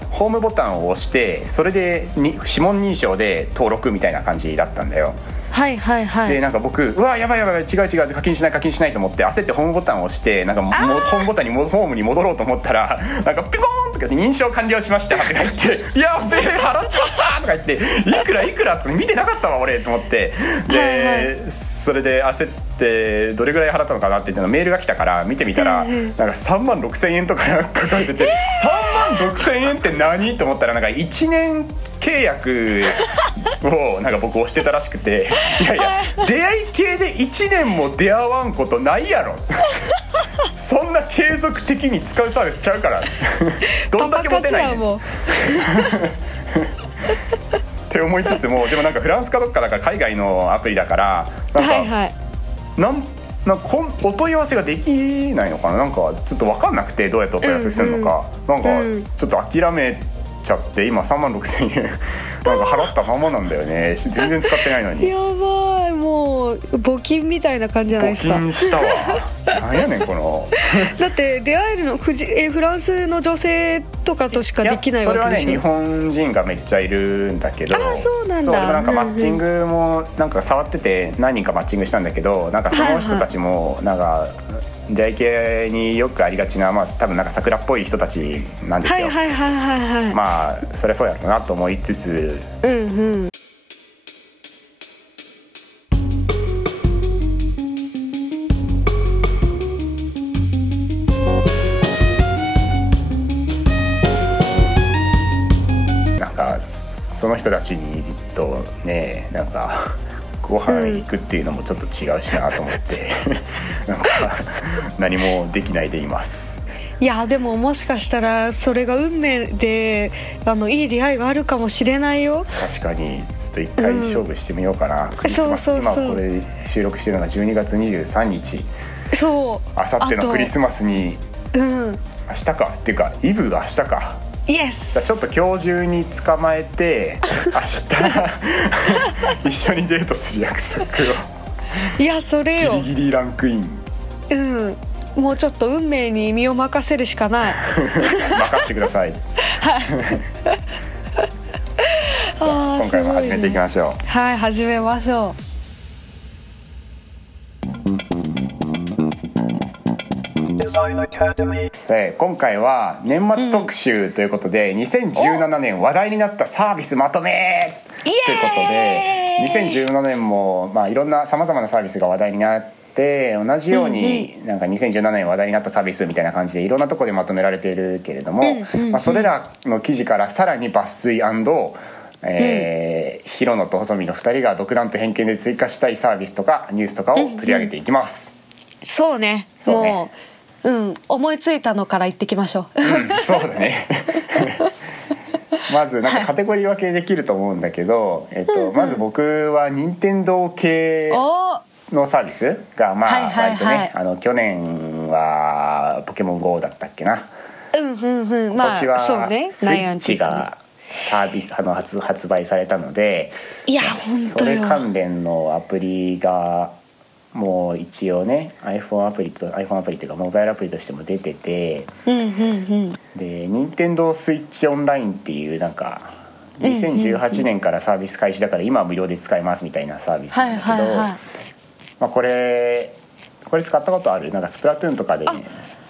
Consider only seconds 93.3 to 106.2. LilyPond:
<<
  \new Staff \with { instrumentName = "Violin" } { \time 7/4 \key ges \lydian \tempo 4 = 163 r1. r4 | r1. r4 | r1. r4 | c''4 des''4 ees''4 f''8 ges''4 r2 r8 |
ees''4 f''4 ges''4 aes''8 bes''4 r2 r8 | }
  \new Staff \with { instrumentName = "Tine electric piano" } { \time 7/4 \key ges \lydian r1. r4 | des'4 aes'8 ges'4 f'8 ges'8 ees'4 des'4 c'8 des'8 ees'8 | des'4 aes'8 ges'4 f'8 ges'8 ees'4 des'4 c'8 des'8 ees'8 | des'4 aes'8 ges'4 f'8 ges'8 ees'4 des'4 c'8 des'8 ees'8 |
des'4 aes'8 ges'4 f'8 ges'8 ees'4 des'4 c'8 des'8 ees'8 | }
  \new Staff \with { instrumentName = "Tonewheel organ" } { \time 7/4 \key ges \lydian r1. r4 | r1. r4 | r1. r4 | r8 <ges bes des' ges'>8 r4 <ges bes des' aes'>8 r1 r8 |
r4 <ges bes des' aes'>8 r8 <ges bes des' ges'>8 r2. aes''8 ges''8 ees''8 | }
  \new Staff \with { instrumentName = "Upright bass" } { \clef bass \time 7/4 \key ges \lydian r1. r4 | ges,,2 r8 ges,,2 r2 r8 | ges,,8 ges,,2 des,2 r8 ges,,2 | ges,,2 r8 ges,,16 r16 ges,8 r8 ges,,4 ees,8 des,4. |
ges,,2 r8 ges,,8 ges,,4 ges,,4 ges,,2 | }
  \new DrumStaff \with { instrumentName = "Drums" } \drummode { \time 7/4 hh4 hh4 hh4 hh4 hh4 hh4 hh4 | <hh bd>8 hh8 <hh ss>8 hh8 <hh ss>8 <hh bd>8 hh8 hh8 hh8 hh8 hh8 hh8 hh8 hh8 | <hh bd>8 hh8 <hh ss>8 hh8 <hh ss>8 <hh bd>8 hh8 hh8 hh8 hh8 hh8 hh8 hh8 hh8 | <hh bd>8 hh8 <hh sn>8 hh8 <hh sn>8 <hh bd>8 <hh bd>8 hh8 <hh bd>8 hh8 <hh bd>8 hh8 hh8 <hh sn>8 |
<hh bd>8 hh8 <hh sn>8 hh8 <hh sn>8 <hh bd>8 <hh bd>8 hh8 <hh bd>8 hh8 <hh bd>8 hh8 hh8 hh8 | }
>>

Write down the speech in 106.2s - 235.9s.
なんかその人たちとねなんかご飯行くっていうのもちょっと違うしなと思って、なんか何もできないでいます。いやでももしかしたらそれが運命であのいい出会いがあるかもしれないよ確かに と一回勝負してみようかな、クリスマス今これ収録してるのが12月23日。そう。あさってのクリスマスに。うん。明日か。っていうかイブが明日か。イエスちょっと今日中に捕まえて明日 一緒にデートする約束を。いやそれよ。ギリギリランクイン。うん。もうちょっと運命に身を任せるしかない。任せてください。あー今回も始めていきましょう、はい始めましょ で今回は年末特集ということで、2017年話題になったサービスまとめ。ということで2017年も、まあ、いろんなさまざまなサービスが話題になって同じようになんか2017年話題になったサービスみたいな感じでいろんなところでまとめられているけれども、まあ、それらの記事からさらに抜粋 えー、ヒロノと細見の2人が独断と偏見で追加したいサービスとかニュースとかを取り上げていきます。うそうね。そうね。もううん思いついたのから言ってきましょう。うん、そうだね。まずなんかカテゴリー分けできると思うんだけど、えっと、まず僕は任天堂系お のサービスがまあ割とはいねあの去年は「ポケモン GO」だったっけな。うんうんうん。ま今年はあそうね。スイッチがサービスあの発発売されたのでいやそ本当よ。れ関連のアプリが もう一応ね iPhone アプリと iPhone アプリっていうかモバイルアプリとしても出ててうんうんう ん。で任天堂スイッチオンラインっていうなんか 2018年からサービス開始だから今は無料で使えますみたいなサービスだけど、はいはい まあ、これこれ使ったことある？なんかスプラトゥーンとかで、ね、